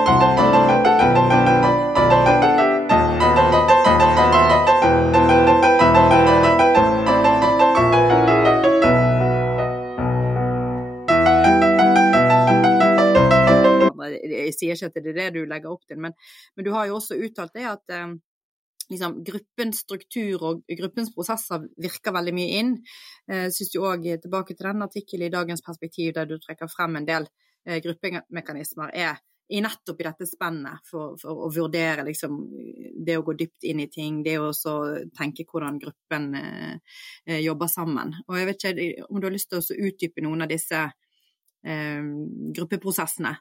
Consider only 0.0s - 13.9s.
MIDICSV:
0, 0, Header, 1, 2, 480
1, 0, Start_track
1, 0, Key_signature, 1, "minor"
1, 0, Tempo, 315457
1, 102, Time_signature, 3, 2, 24, 8
1, 5867, Tempo, 323799
1, 10667, Tempo, 336323
1, 12107, Tempo, 360577
1, 13067, Tempo, 379267
1, 15947, Tempo, 339943
1, 19891, End_track
2, 0, Start_track
2, 0, Title_t, "Grand piano"
2, 0, Program_c, 0, 0
2, 90, Note_on_c, 0, 84, 90
2, 112, Note_on_c, 0, 24, 40
2, 113, Note_on_c, 0, 78, 69
2, 116, Note_on_c, 0, 36, 49
2, 311, Note_on_c, 0, 81, 78
2, 323, Note_off_c, 0, 78, 0
2, 327, Note_off_c, 0, 84, 0
2, 327, Note_on_c, 0, 72, 62
2, 367, Control_c, 0, 64, 127
2, 552, Note_off_c, 0, 72, 0
2, 561, Note_off_c, 0, 81, 0
2, 563, Note_off_c, 0, 24, 0
2, 564, Note_on_c, 0, 83, 81
2, 565, Note_off_c, 0, 36, 0
2, 586, Note_on_c, 0, 74, 69
2, 587, Note_on_c, 0, 57, 39
2, 588, Note_on_c, 0, 62, 38
2, 808, Note_off_c, 0, 74, 0
2, 809, Note_on_c, 0, 81, 80
2, 814, Note_off_c, 0, 83, 0
2, 822, Note_on_c, 0, 72, 62
2, 1043, Note_on_c, 0, 79, 78
2, 1052, Note_off_c, 0, 72, 0
2, 1063, Note_off_c, 0, 81, 0
2, 1063, Note_on_c, 0, 71, 54
2, 1079, Control_c, 0, 64, 0
2, 1288, Note_on_c, 0, 78, 86
2, 1292, Note_off_c, 0, 71, 0
2, 1299, Note_off_c, 0, 79, 0
2, 1309, Note_on_c, 0, 69, 65
2, 1489, Note_off_c, 0, 57, 0
2, 1489, Note_off_c, 0, 62, 0
2, 1507, Note_on_c, 0, 79, 85
2, 1525, Note_off_c, 0, 69, 0
2, 1531, Note_off_c, 0, 78, 0
2, 1533, Note_on_c, 0, 71, 64
2, 1534, Note_on_c, 0, 23, 47
2, 1534, Note_on_c, 0, 35, 51
2, 1749, Note_off_c, 0, 71, 0
2, 1752, Note_off_c, 0, 79, 0
2, 1755, Note_on_c, 0, 81, 78
2, 1769, Note_on_c, 0, 72, 59
2, 1832, Control_c, 0, 64, 127
2, 1984, Note_on_c, 0, 79, 81
2, 1989, Note_off_c, 0, 23, 0
2, 1990, Note_off_c, 0, 35, 0
2, 1990, Note_off_c, 0, 72, 0
2, 2000, Note_off_c, 0, 81, 0
2, 2008, Note_on_c, 0, 59, 43
2, 2009, Note_on_c, 0, 71, 63
2, 2016, Note_on_c, 0, 62, 40
2, 2205, Note_off_c, 0, 79, 0
2, 2224, Note_off_c, 0, 71, 0
2, 2228, Note_on_c, 0, 79, 85
2, 2247, Note_on_c, 0, 71, 57
2, 2476, Note_on_c, 0, 83, 75
2, 2485, Note_off_c, 0, 71, 0
2, 2493, Note_off_c, 0, 79, 0
2, 2495, Note_on_c, 0, 74, 58
2, 2522, Control_c, 0, 64, 0
2, 2930, Note_off_c, 0, 59, 0
2, 2934, Note_off_c, 0, 62, 0
2, 2950, Note_off_c, 0, 74, 0
2, 2950, Note_off_c, 0, 83, 0
2, 2973, Note_on_c, 0, 83, 85
2, 2990, Note_on_c, 0, 74, 72
2, 2993, Note_on_c, 0, 35, 52
2, 2998, Note_on_c, 0, 23, 46
2, 3199, Note_on_c, 0, 81, 80
2, 3207, Note_off_c, 0, 74, 0
2, 3215, Note_off_c, 0, 83, 0
2, 3215, Note_on_c, 0, 72, 71
2, 3217, Control_c, 0, 64, 127
2, 3438, Note_off_c, 0, 72, 0
2, 3438, Note_on_c, 0, 79, 90
2, 3446, Note_off_c, 0, 35, 0
2, 3447, Note_off_c, 0, 81, 0
2, 3449, Note_off_c, 0, 23, 0
2, 3458, Note_on_c, 0, 59, 43
2, 3459, Note_on_c, 0, 71, 69
2, 3470, Note_on_c, 0, 62, 44
2, 3477, Control_c, 0, 64, 0
2, 3682, Note_off_c, 0, 71, 0
2, 3682, Note_on_c, 0, 78, 84
2, 3688, Note_off_c, 0, 79, 0
2, 3706, Note_on_c, 0, 69, 61
2, 3926, Note_on_c, 0, 76, 74
2, 3931, Note_off_c, 0, 69, 0
2, 3936, Note_off_c, 0, 78, 0
2, 3945, Note_on_c, 0, 67, 60
2, 4171, Note_off_c, 0, 67, 0
2, 4178, Note_off_c, 0, 76, 0
2, 4360, Note_off_c, 0, 59, 0
2, 4366, Note_off_c, 0, 62, 0
2, 4403, Note_on_c, 0, 81, 88
2, 4417, Note_on_c, 0, 75, 69
2, 4423, Note_on_c, 0, 39, 55
2, 4427, Note_on_c, 0, 27, 55
2, 4658, Control_c, 0, 64, 127
2, 4864, Note_off_c, 0, 75, 0
2, 4874, Note_on_c, 0, 83, 97
2, 4886, Note_off_c, 0, 39, 0
2, 4889, Note_off_c, 0, 27, 0
2, 4891, Note_off_c, 0, 81, 0
2, 4895, Note_on_c, 0, 75, 64
2, 4897, Note_on_c, 0, 59, 44
2, 4903, Note_on_c, 0, 66, 43
2, 5114, Note_on_c, 0, 81, 83
2, 5122, Note_off_c, 0, 75, 0
2, 5129, Note_off_c, 0, 83, 0
2, 5131, Note_on_c, 0, 72, 69
2, 5358, Note_on_c, 0, 83, 84
2, 5362, Note_off_c, 0, 72, 0
2, 5371, Note_off_c, 0, 81, 0
2, 5375, Note_on_c, 0, 75, 70
2, 5405, Control_c, 0, 64, 0
2, 5605, Note_off_c, 0, 75, 0
2, 5605, Note_on_c, 0, 81, 100
2, 5614, Note_off_c, 0, 83, 0
2, 5625, Note_on_c, 0, 72, 77
2, 5803, Note_off_c, 0, 59, 0
2, 5806, Note_off_c, 0, 66, 0
2, 5847, Note_off_c, 0, 72, 0
2, 5850, Note_on_c, 0, 83, 93
2, 5854, Note_off_c, 0, 81, 0
2, 5869, Note_on_c, 0, 39, 61
2, 5871, Note_on_c, 0, 75, 79
2, 5873, Note_on_c, 0, 27, 47
2, 6077, Note_on_c, 0, 81, 96
2, 6086, Note_off_c, 0, 75, 0
2, 6092, Note_off_c, 0, 83, 0
2, 6095, Control_c, 0, 64, 127
2, 6100, Note_on_c, 0, 72, 63
2, 6325, Note_off_c, 0, 72, 0
2, 6328, Note_on_c, 0, 83, 93
2, 6330, Note_off_c, 0, 39, 0
2, 6331, Note_off_c, 0, 81, 0
2, 6332, Note_off_c, 0, 27, 0
2, 6341, Note_on_c, 0, 59, 44
2, 6344, Note_on_c, 0, 75, 65
2, 6356, Note_on_c, 0, 66, 47
2, 6562, Note_on_c, 0, 84, 94
2, 6573, Note_off_c, 0, 75, 0
2, 6582, Note_off_c, 0, 83, 0
2, 6585, Note_on_c, 0, 76, 74
2, 6815, Note_on_c, 0, 83, 86
2, 6818, Note_off_c, 0, 76, 0
2, 6824, Note_off_c, 0, 84, 0
2, 6837, Note_on_c, 0, 75, 72
2, 6853, Control_c, 0, 64, 0
2, 7065, Note_off_c, 0, 75, 0
2, 7071, Note_off_c, 0, 83, 0
2, 7071, Note_on_c, 0, 81, 95
2, 7084, Note_on_c, 0, 72, 73
2, 7258, Note_off_c, 0, 59, 0
2, 7265, Note_off_c, 0, 66, 0
2, 7296, Note_on_c, 0, 79, 84
2, 7302, Note_off_c, 0, 72, 0
2, 7312, Note_off_c, 0, 81, 0
2, 7313, Note_on_c, 0, 28, 45
2, 7313, Note_on_c, 0, 71, 61
2, 7316, Note_on_c, 0, 40, 60
2, 7618, Control_c, 0, 64, 127
2, 7753, Note_off_c, 0, 71, 0
2, 7764, Note_on_c, 0, 81, 88
2, 7772, Note_off_c, 0, 28, 0
2, 7774, Note_off_c, 0, 40, 0
2, 7777, Note_on_c, 0, 72, 62
2, 7778, Note_off_c, 0, 79, 0
2, 7783, Note_on_c, 0, 59, 41
2, 7790, Note_on_c, 0, 64, 45
2, 7992, Note_on_c, 0, 79, 88
2, 8010, Note_off_c, 0, 72, 0
2, 8014, Note_on_c, 0, 71, 68
2, 8020, Note_off_c, 0, 81, 0
2, 8252, Note_off_c, 0, 71, 0
2, 8257, Note_on_c, 0, 81, 82
2, 8259, Note_off_c, 0, 79, 0
2, 8274, Note_on_c, 0, 72, 62
2, 8296, Control_c, 0, 64, 0
2, 8491, Note_on_c, 0, 79, 93
2, 8504, Note_off_c, 0, 72, 0
2, 8508, Note_on_c, 0, 71, 79
2, 8513, Note_off_c, 0, 81, 0
2, 8697, Note_off_c, 0, 59, 0
2, 8700, Note_off_c, 0, 64, 0
2, 8734, Note_off_c, 0, 71, 0
2, 8737, Note_on_c, 0, 83, 91
2, 8743, Note_off_c, 0, 79, 0
2, 8757, Note_on_c, 0, 76, 72
2, 8758, Note_on_c, 0, 28, 55
2, 8760, Note_on_c, 0, 40, 61
2, 8965, Note_on_c, 0, 81, 90
2, 8975, Note_off_c, 0, 76, 0
2, 8981, Note_off_c, 0, 83, 0
2, 8988, Note_on_c, 0, 72, 65
2, 8994, Control_c, 0, 64, 127
2, 9206, Note_on_c, 0, 79, 90
2, 9211, Note_off_c, 0, 72, 0
2, 9215, Note_off_c, 0, 28, 0
2, 9216, Note_off_c, 0, 40, 0
2, 9216, Note_off_c, 0, 81, 0
2, 9228, Note_on_c, 0, 59, 40
2, 9228, Note_on_c, 0, 71, 72
2, 9230, Note_on_c, 0, 64, 47
2, 9440, Note_on_c, 0, 83, 93
2, 9453, Note_off_c, 0, 71, 0
2, 9454, Note_on_c, 0, 74, 64
2, 9459, Note_off_c, 0, 79, 0
2, 9665, Note_off_c, 0, 83, 0
2, 9687, Note_on_c, 0, 83, 88
2, 9689, Note_off_c, 0, 74, 0
2, 9699, Note_on_c, 0, 76, 68
2, 9734, Control_c, 0, 64, 0
2, 9921, Note_on_c, 0, 79, 91
2, 9930, Note_off_c, 0, 76, 0
2, 9936, Note_on_c, 0, 71, 68
2, 9941, Note_off_c, 0, 83, 0
2, 10126, Note_off_c, 0, 59, 0
2, 10126, Note_off_c, 0, 64, 0
2, 10152, Note_on_c, 0, 81, 84
2, 10159, Note_off_c, 0, 71, 0
2, 10168, Note_off_c, 0, 79, 0
2, 10173, Note_on_c, 0, 45, 49
2, 10173, Note_on_c, 0, 72, 70
2, 10175, Note_on_c, 0, 33, 44
2, 10444, Control_c, 0, 64, 127
2, 10623, Note_on_c, 0, 83, 81
2, 10626, Note_off_c, 0, 72, 0
2, 10642, Note_on_c, 0, 60, 42
2, 10645, Note_off_c, 0, 45, 0
2, 10646, Note_off_c, 0, 33, 0
2, 10646, Note_on_c, 0, 74, 71
2, 10649, Note_off_c, 0, 81, 0
2, 10650, Note_on_c, 0, 64, 45
2, 10880, Note_on_c, 0, 81, 86
2, 10884, Note_off_c, 0, 74, 0
2, 10889, Note_on_c, 0, 72, 57
2, 10891, Note_off_c, 0, 83, 0
2, 11128, Note_off_c, 0, 72, 0
2, 11130, Note_on_c, 0, 83, 78
2, 11142, Note_off_c, 0, 81, 0
2, 11147, Note_on_c, 0, 74, 65
2, 11180, Control_c, 0, 64, 0
2, 11376, Note_off_c, 0, 74, 0
2, 11381, Note_on_c, 0, 81, 87
2, 11385, Note_off_c, 0, 83, 0
2, 11399, Note_on_c, 0, 72, 73
2, 11563, Note_off_c, 0, 60, 0
2, 11567, Note_off_c, 0, 64, 0
2, 11603, Note_on_c, 0, 85, 81
2, 11616, Note_off_c, 0, 72, 0
2, 11623, Note_off_c, 0, 81, 0
2, 11624, Note_on_c, 0, 76, 63
2, 11628, Note_on_c, 0, 46, 53
2, 11630, Note_on_c, 0, 34, 46
2, 11844, Note_off_c, 0, 76, 0
2, 11850, Note_off_c, 0, 85, 0
2, 11853, Note_on_c, 0, 80, 75
2, 11866, Note_on_c, 0, 71, 61
2, 11921, Control_c, 0, 64, 127
2, 12090, Note_off_c, 0, 46, 0
2, 12090, Note_off_c, 0, 71, 0
2, 12091, Note_off_c, 0, 34, 0
2, 12099, Note_on_c, 0, 78, 61
2, 12100, Note_off_c, 0, 80, 0
2, 12113, Note_on_c, 0, 61, 33
2, 12113, Note_on_c, 0, 70, 47
2, 12123, Note_on_c, 0, 64, 40
2, 12327, Note_off_c, 0, 70, 0
2, 12336, Note_off_c, 0, 78, 0
2, 12336, Note_on_c, 0, 76, 73
2, 12347, Note_on_c, 0, 68, 55
2, 12568, Note_off_c, 0, 68, 0
2, 12570, Note_on_c, 0, 75, 77
2, 12579, Note_off_c, 0, 76, 0
2, 12587, Note_on_c, 0, 66, 59
2, 12598, Control_c, 0, 64, 0
2, 12809, Note_off_c, 0, 66, 0
2, 12813, Note_off_c, 0, 64, 0
2, 12817, Note_on_c, 0, 73, 74
2, 12818, Note_off_c, 0, 75, 0
2, 12833, Note_on_c, 0, 64, 53
2, 13015, Note_off_c, 0, 61, 0
2, 13053, Note_off_c, 0, 64, 0
2, 13061, Note_on_c, 0, 76, 85
2, 13062, Note_off_c, 0, 73, 0
2, 13080, Note_on_c, 0, 35, 43
2, 13084, Note_on_c, 0, 71, 61
2, 13086, Note_on_c, 0, 47, 48
2, 13356, Control_c, 0, 64, 127
2, 13536, Note_off_c, 0, 35, 0
2, 13539, Note_off_c, 0, 47, 0
2, 13542, Note_on_c, 0, 59, 35
2, 13553, Note_on_c, 0, 66, 42
2, 13995, Note_off_c, 0, 71, 0
2, 14023, Note_off_c, 0, 66, 0
2, 14027, Note_on_c, 0, 75, 51
2, 14034, Note_off_c, 0, 76, 0
2, 14042, Note_on_c, 0, 66, 40
2, 14052, Control_c, 0, 64, 0
2, 14467, Note_off_c, 0, 59, 0
2, 14526, Note_on_c, 0, 47, 43
2, 14530, Note_on_c, 0, 35, 39
2, 14797, Control_c, 0, 64, 127
2, 14982, Note_off_c, 0, 47, 0
2, 14984, Note_off_c, 0, 35, 0
2, 14992, Note_off_c, 0, 66, 0
2, 15011, Note_on_c, 0, 59, 32
2, 15011, Note_on_c, 0, 66, 35
2, 15493, Control_c, 0, 64, 0
2, 15711, Note_off_c, 0, 75, 0
2, 15903, Note_off_c, 0, 59, 0
2, 15904, Note_off_c, 0, 66, 0
2, 15926, Note_on_c, 0, 76, 90
2, 15944, Note_on_c, 0, 40, 60
2, 16173, Note_on_c, 0, 78, 89
2, 16178, Note_off_c, 0, 76, 0
2, 16202, Control_c, 0, 64, 127
2, 16417, Note_off_c, 0, 40, 0
2, 16425, Note_off_c, 0, 78, 0
2, 16430, Note_on_c, 0, 79, 92
2, 16445, Control_c, 0, 64, 0
2, 16452, Note_on_c, 0, 55, 42
2, 16455, Note_on_c, 0, 59, 38
2, 16461, Note_on_c, 0, 64, 46
2, 16675, Note_off_c, 0, 79, 0
2, 16676, Note_on_c, 0, 76, 77
2, 16885, Note_off_c, 0, 55, 0
2, 16887, Note_off_c, 0, 59, 0
2, 16889, Note_off_c, 0, 64, 0
2, 16918, Note_on_c, 0, 78, 92
2, 16923, Note_off_c, 0, 76, 0
2, 16944, Note_on_c, 0, 55, 42
2, 16949, Note_on_c, 0, 59, 43
2, 16953, Note_on_c, 0, 64, 43
2, 17157, Note_on_c, 0, 79, 96
2, 17167, Note_off_c, 0, 78, 0
2, 17372, Note_off_c, 0, 55, 0
2, 17375, Note_off_c, 0, 59, 0
2, 17377, Note_off_c, 0, 64, 0
2, 17403, Note_off_c, 0, 79, 0
2, 17403, Note_on_c, 0, 76, 89
2, 17424, Note_on_c, 0, 47, 57
2, 17641, Note_on_c, 0, 81, 87
2, 17645, Note_off_c, 0, 76, 0
2, 17651, Control_c, 0, 64, 127
2, 17882, Note_off_c, 0, 47, 0
2, 17885, Note_off_c, 0, 81, 0
2, 17886, Note_on_c, 0, 79, 78
2, 17901, Control_c, 0, 64, 0
2, 17906, Note_on_c, 0, 55, 41
2, 17913, Note_on_c, 0, 59, 39
2, 17919, Note_on_c, 0, 64, 47
2, 18117, Note_on_c, 0, 78, 86
2, 18126, Note_off_c, 0, 79, 0
2, 18329, Note_off_c, 0, 55, 0
2, 18333, Note_off_c, 0, 59, 0
2, 18337, Note_off_c, 0, 64, 0
2, 18353, Note_on_c, 0, 76, 82
2, 18363, Note_off_c, 0, 78, 0
2, 18370, Note_on_c, 0, 55, 40
2, 18374, Note_on_c, 0, 59, 40
2, 18380, Note_on_c, 0, 64, 44
2, 18602, Note_on_c, 0, 74, 86
2, 18604, Note_off_c, 0, 76, 0
2, 18802, Note_off_c, 0, 55, 0
2, 18804, Note_off_c, 0, 59, 0
2, 18808, Note_off_c, 0, 64, 0
2, 18840, Note_on_c, 0, 72, 89
2, 18844, Note_off_c, 0, 74, 0
2, 18854, Note_on_c, 0, 36, 55
2, 19063, Note_on_c, 0, 76, 93
2, 19075, Note_off_c, 0, 72, 0
2, 19082, Control_c, 0, 64, 127
2, 19296, Note_on_c, 0, 74, 86
2, 19301, Note_off_c, 0, 36, 0
2, 19304, Note_off_c, 0, 76, 0
2, 19307, Note_on_c, 0, 55, 44
2, 19313, Note_on_c, 0, 60, 44
2, 19322, Note_on_c, 0, 64, 49
2, 19330, Control_c, 0, 64, 0
2, 19536, Note_on_c, 0, 72, 82
2, 19540, Note_off_c, 0, 74, 0
2, 19736, Note_off_c, 0, 55, 0
2, 19740, Note_off_c, 0, 60, 0
2, 19744, Note_off_c, 0, 64, 0
2, 19745, Note_off_c, 0, 72, 0
2, 19766, Note_on_c, 0, 72, 78
2, 19782, Note_on_c, 0, 60, 39
2, 19783, Note_on_c, 0, 55, 43
2, 19789, Note_on_c, 0, 64, 50
2, 19891, Note_off_c, 0, 55, 0
2, 19891, Note_off_c, 0, 60, 0
2, 19891, Note_off_c, 0, 64, 0
2, 19891, Note_off_c, 0, 72, 0
2, 19891, End_track
0, 0, End_of_file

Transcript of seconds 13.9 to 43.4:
hverandre, jeg sier ikke at det er det du legger opp til, men, men du har jo også uttalt det at eh, liksom, gruppens struktur og gruppens prosesser virker veldig mye inn. Jeg eh, syns jo òg tilbake til den artikkelen i Dagens Perspektiv der du trekker frem en del Eh, gruppemekanismer er i nettopp i dette spennet for, for å vurdere liksom, det å gå dypt inn i ting, det å tenke hvordan gruppen eh, eh, jobber sammen. Og jeg vet ikke om du har lyst til å utdype noen av disse eh, gruppeprosessene.